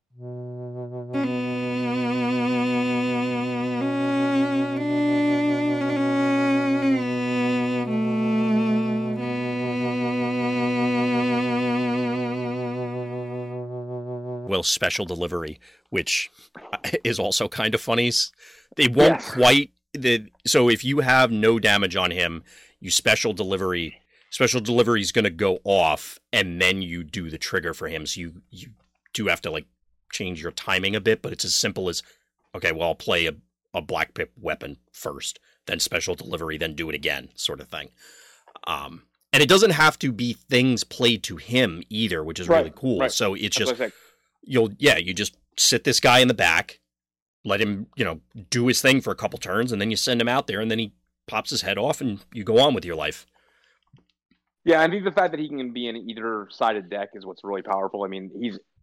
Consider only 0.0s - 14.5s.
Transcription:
0.13 14.47 B2 soft
1.14 1.25 C#4 medium
1.24 3.83 B3 medium
3.81 4.78 C#4 medium
4.77 5.82 D4 medium
5.81 5.91 C#4 medium
5.90 5.98 D4 medium
5.96 6.83 C#4 medium
6.82 7.01 C4 medium
7.01 7.89 B3 medium
7.89 9.18 A3 medium
9.20 13.48 B3 medium

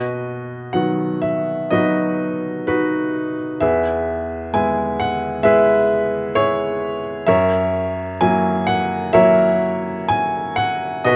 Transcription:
0.00 3.57 B2 soft
0.00 1.67 F#4 soft
0.00 1.67 B4 soft
0.00 0.77 D#5 soft
0.73 1.68 D#3 soft
0.73 1.68 F#3 soft
0.73 1.68 B3 soft
0.73 1.24 F#5 medium
1.22 1.72 E5 medium
1.71 2.64 F#3 soft
1.71 2.64 B3 soft
1.71 2.64 D#4 soft
1.71 2.66 F#4 soft
1.71 2.66 B4 soft
1.71 2.69 D#5 medium
2.67 3.58 D#4 soft
2.67 3.57 F#4 soft
2.67 3.34 B4 medium
3.60 7.24 E2 soft
3.60 5.41 G#4 soft
3.60 5.41 B4 soft
3.60 4.56 E5 medium
4.54 5.42 G#3 soft
4.54 5.42 B3 soft
4.54 5.42 E4 soft
4.54 5.01 G#5 medium
5.00 5.46 F#5 medium
5.43 6.32 G#3 soft
5.43 6.32 B3 soft
5.43 6.33 E4 soft
5.43 6.34 G#4 medium
5.43 7.24 B4 medium
5.43 6.38 E5 medium
6.35 7.23 E4 soft
6.35 7.24 G#4 medium
6.35 7.00 C#5 medium
7.27 11.01 F#2 medium
7.27 9.10 A#4 medium
7.27 9.10 C#5 medium
7.27 8.23 E5 medium
8.21 9.12 F#3 soft
8.21 9.12 A#3 soft
8.21 9.12 E4 soft
8.21 8.69 G#5 medium
8.67 9.15 F#5 medium
9.13 10.06 F#3 soft
9.13 10.06 A#3 soft
9.13 10.06 E4 soft
9.13 11.01 A#4 medium
9.13 11.01 C#5 medium
9.13 10.11 E5 medium
10.09 10.58 G#5 medium
10.56 11.06 F#5 medium
11.04 11.15 B2 medium
11.04 11.15 F#4 medium
11.04 11.15 B4 medium
11.04 11.15 D#5 medium

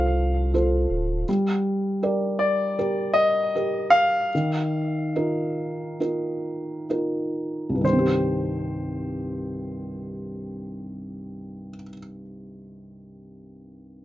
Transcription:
0.00 0.87 C2 medium
0.00 1.24 F3 medium
0.00 0.54 F4 soft
0.00 0.55 A4 soft
0.00 0.55 C5 soft
0.00 0.49 F5 medium
0.00 downlifter medium
0.54 1.26 F4 soft
0.54 1.26 A4 soft
0.54 1.26 C5 soft
0.90 1.25 D1 medium
1.29 4.29 G3 medium
2.03 2.75 G4 soft
2.03 2.76 A#4 soft
2.03 2.76 D5 soft
2.39 3.11 D5 medium
2.79 3.52 G4 soft
2.79 3.52 A#4 soft
3.14 3.95 D#5 medium
3.55 4.31 G4 soft
3.55 4.32 A#4 soft
3.90 6.84 F5 medium
4.35 7.80 D#3 soft
5.16 5.98 D#4 soft
5.16 5.98 F4 soft
5.16 5.98 A#4 soft
6.00 6.87 D#4 soft
6.00 6.87 F4 soft
6.00 6.88 A#4 soft
6.90 7.81 D#4 soft
6.90 7.82 F4 soft
6.90 7.82 A#4 soft
7.69 11.69 C2 soft
7.75 11.75 G2 soft
7.81 11.81 D#3 soft
7.81 11.84 C5 medium
7.87 11.87 G3 soft
7.93 11.92 C4 soft
7.99 11.98 G4 soft

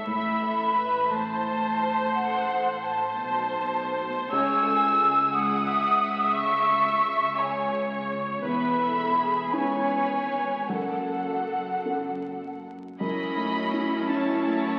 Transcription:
0.06 3.17 A1 soft
0.06 2.11 A2 soft
0.06 3.16 A2 medium
0.06 0.42 E5 medium
0.06 1.11 E5 medium
0.06 1.09 B5 medium
0.06 1.13 B5 medium
0.42 0.76 A4 soft
0.76 1.10 B4 medium
1.11 4.31 A3 soft
1.11 3.18 C5 medium
1.11 2.15 C5 medium
1.11 2.15 A5 medium
1.11 2.13 A5 medium
2.13 2.83 A4 medium
2.13 2.83 F#5 medium
2.13 2.85 F#5 medium
2.83 4.28 C5 medium
2.83 4.02 A5 medium
2.83 4.31 A5 medium
3.19 4.29 B1 medium
3.19 4.29 B2 medium
3.19 4.29 C5 medium
4.30 8.41 C#2 medium
4.30 6.33 C#2 medium
4.30 8.41 C#3 medium
4.30 4.66 C#5 medium
4.30 5.33 G#5 medium
4.30 5.36 E6 loud
4.30 5.35 E6 medium
4.65 5.00 A4 medium
5.00 5.32 G#4 soft
5.33 8.45 G#3 soft
5.33 5.67 G#4 medium
5.33 6.36 F#5 medium
5.33 6.34 D#6 medium
5.33 6.37 D#6 medium
5.68 6.00 E5 medium
6.01 7.40 E5 medium
6.35 7.37 E5 medium
6.35 7.41 C#6 medium
6.35 7.38 C#6 medium
7.38 7.74 C#5 medium
7.38 8.44 C#5 medium
7.38 7.74 G#5 medium
8.43 9.51 E1 medium
8.43 10.64 E2 soft
8.43 9.51 E2 medium
8.43 8.80 B4 medium
8.43 9.49 E5 medium
8.43 9.55 B5 medium
8.43 9.49 B5 medium
8.80 9.16 A4 medium
9.16 9.52 G#4 soft
9.53 10.66 G#1 soft
9.53 10.66 G#2 soft
9.53 10.64 C#4 soft
9.53 10.64 E4 soft
9.53 10.68 B4 medium
9.53 10.68 C#5 medium
9.53 10.70 G#5 medium
9.53 10.69 G#5 medium
10.68 12.79 F#1 soft
10.68 12.96 F#2 soft
10.68 12.79 F#2 soft
10.68 12.43 A4 soft
10.68 12.59 A4 medium
10.68 12.62 F#5 medium
11.85 12.96 C#4 soft
11.85 12.96 A4 soft
13.00 14.79 F#2 medium
13.00 14.79 C#4 medium
13.00 14.79 E4 medium
13.00 14.05 D#5 medium
13.00 14.11 B5 medium
13.00 14.05 B5 medium
13.36 13.69 A3 soft
13.36 13.69 E4 soft
13.73 14.05 C#4 soft
13.73 14.05 E4 soft
14.08 14.41 C#4 soft
14.08 14.41 E4 soft
14.08 14.79 C#5 medium
14.08 14.79 A5 medium
14.46 14.77 A3 soft
14.46 14.77 E4 soft

